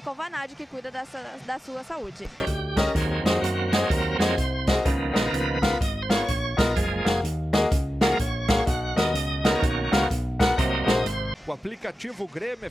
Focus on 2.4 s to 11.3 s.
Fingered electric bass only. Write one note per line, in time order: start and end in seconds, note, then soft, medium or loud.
2.47 2.88 D2 medium
2.95 3.20 D#2 medium
3.24 3.39 F2 medium
3.42 3.83 F#2 medium
3.90 4.15 D#2 medium
4.19 4.35 F2 medium
4.38 4.78 C2 medium
4.85 5.11 C#2 loud
5.15 5.31 A#1 medium
5.33 5.74 C#2 medium
5.81 6.21 G#1 medium
6.29 6.54 A#1 medium
6.58 6.74 B1 medium
6.77 7.02 F#1 medium
7.05 7.21 F1 medium
7.23 7.64 D#2 medium
7.71 8.12 C#2 medium
8.20 8.60 A#1 medium
8.67 8.92 B1 loud
8.96 9.12 D#2 medium
9.14 9.55 C#2 medium
9.62 9.87 B1 medium
9.92 10.08 C#2 medium
10.11 10.51 B1 medium
10.58 10.83 C2 loud
10.87 11.02 A#1 medium
11.05 11.34 G#1 medium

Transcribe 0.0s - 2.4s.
com vanádio que cuida da, da sua saúde.